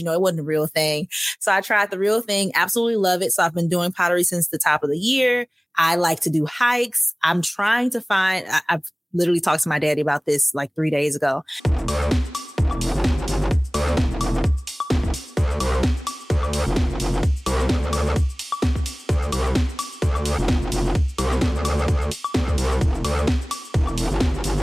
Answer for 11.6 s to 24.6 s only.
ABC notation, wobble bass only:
X:1
M:4/4
L:1/16
Q:"Swing 16ths" 1/4=129
K:Ddor
V:1 name="Wobble bass" clef=bass
E,,,2 D,,2 z4 E,,,3 G,,,3 G,,,2 | z2 D,,2 E,,,4 z4 F,,, E,,, z2 | D,,2 C,,2 z4 D,,3 F,,,3 F,,,2 | z2 C,,2 D,,4 z8 |
D,,2 C,,2 z4 D,,3 F,,,3 F,,,2 | z2 C,,2 D,,4 D,,2 z2 D,,2 C,,2 | E,,,2 D,,2 z4 E,,,3 G,,,3 G,,,2 |]